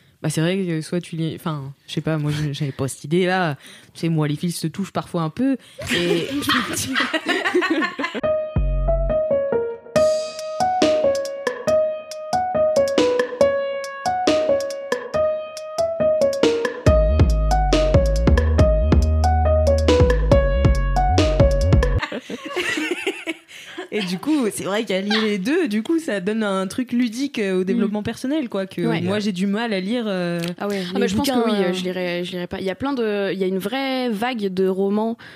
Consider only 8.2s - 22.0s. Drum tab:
CC |----------------|x---------------|----------------|----------------|
HH |----------------|x---x-x----xx-x-|x---x-x---xx--x-|x---x-x----xx-x-|
SD |----------------|--------o-----r-|------------o-r-|--------o-----r-|
BD |----------------|----------------|----------------|----------------|

CC |----------------|----------------|----------------|----------------|
HH |x---x-x---xx--x-|x---x-x----xx-x-|x---x-x---xx--x-|x---x-x----xx-x-|
SD |------------o-r-|--------o-----r-|------------o-r-|--------o-----r-|
BD |----------------|o--o------o--o--|o--o---------o--|o--o------o--o--|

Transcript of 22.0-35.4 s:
et du coup, c'est vrai qu'à lire les deux, du coup, ça donne un truc ludique euh, au développement personnel, quoi. Que Ouais. moi j'ai du mal à lire. euh, Ah ouais. les mais je pense que oui, euh, je lirai, je lirai pas. Il y a plein de, il y a une vraie vague de romans